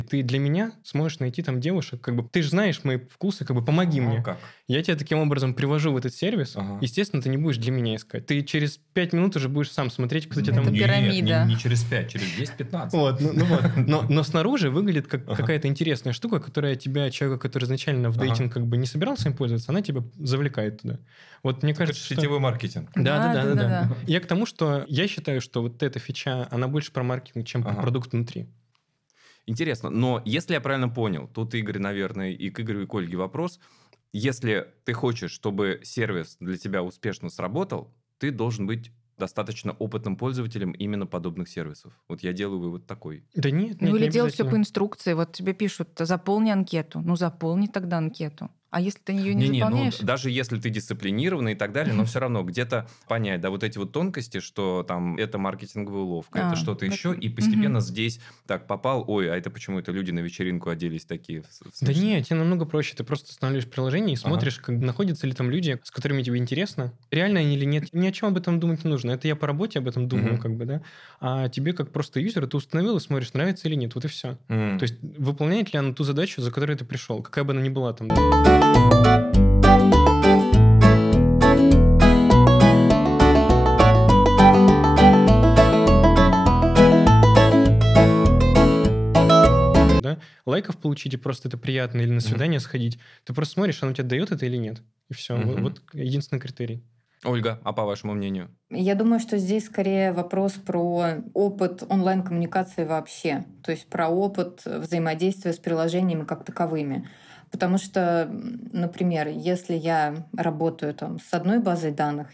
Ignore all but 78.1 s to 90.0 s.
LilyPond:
<<
  \new Staff \with { instrumentName = "Mandolin" } { \time 4/4 \key a \mixolydian \tempo 4 = 202 r4 <a fis' d'' fis''>8 r4. <a fis' d'' fis''>8 r8 | r4 <b g' d'' g''>8 r4. <b g' d'' g''>8 r8 | r4 <a e' cis'' a''>8 r4. <a e' cis'' a''>8 r8 | r4 <b e' b' gis''>8 r4. <b e' b' gis''>8 r8 |
r4 <a fis' d'' fis''>8 r4. <a fis' d'' fis''>8 r8 | r4 <b g' d'' g''>8 r4. <b g' d'' g''>8 r8 | r4 <a e' cis'' a''>8 r4. <a e' cis'' a''>8 r8 | r4 <b e' b' gis''>8 r4. <a e' cis'' a''>8 r8 |
r8 e''8 cis''4. c''8 cis''4 | r4. e''8 cis''4. c''8 | }
  \new Staff \with { instrumentName = "Five-string banjo" } { \time 4/4 \key a \mixolydian << { b'8 a'8 fis'8 a'8 b'8 d''4. | r4 g'4 b'8 a'4.~ | a'4 r2. | r4 gis'4 b'8 cis''4.~ |
cis''4 r2 cis''4 | b'8 b'2~ b'8 r4 | r4 e''4 cis''8 e'4.~ | e'4 r4 a'8 b'8 cis''4 |
r4 <a cis' e'>8 r4. <a cis' e'>8 r8 | r4 <a cis' e'>8 r4. <a cis' e'>8 r8 | } \\ { r1 | r1 | r1 | r1 |
a8 fis'8 a'8 a8 fis'8 a'4 fis'8 | r4 a'8 b8 g'8 a'8 g'8 a'8 | a8 e'4 a4. e'8 a'8 | b8 e'8 e'8 e'8 r4. e'8 |
r1 | r1 | } >> }
  \new Staff \with { instrumentName = "Steel-string acoustic guitar" } { \time 4/4 \key a \mixolydian << { r4 <d a d' fis'>4 r2 | r4 <d g b g'>8 <b g'>8 r4 <d g b g'>8 <b g'>8 | r4 <e a cis' e'>4 r4 <e a cis' e'>8 <cis' e'>8 | r4 <e gis b e'>4 r4 <e gis b e'>4 |
r4 <d a d' fis'>8 <d' fis'>8 r2 | r4 <d g b g'>8 <b g'>8 r4 <d g b g'>4 | r4 <e a cis' e'>4 r2 | r4 <e gis b e'>4 r4 <e a cis' e'>8 <cis' e'>8 |
r4 <e a cis' e'>4 r4 <e a cis' e'>4 | r4 <e a cis' e'>4 r4 <e a cis' e'>4 | } \\ { d2 b,4 a,4 | g,2 d2 | a,2 e,2 | e,2 b,2 |
d2 b,4 a,4 | g,2 d2 | a,2 g,4 fis,4 | e,2 a,2 |
a,2 e,2 | a,2 e,2 | } >> }
  \new Staff \with { instrumentName = "Upright bass" } { \clef bass \time 4/4 \key a \mixolydian d,2 a,,2 | g,,2 d,2 | a,,2 e,,2 | e,,2 b,,2 |
d,4 cis,4 b,,4 a,,4 | g,,2 d,2 | a,,2 e,,2 | e,,2 a,,2 |
a,,2 e,,2 | a,,2 b,,4 cis,4 | }
>>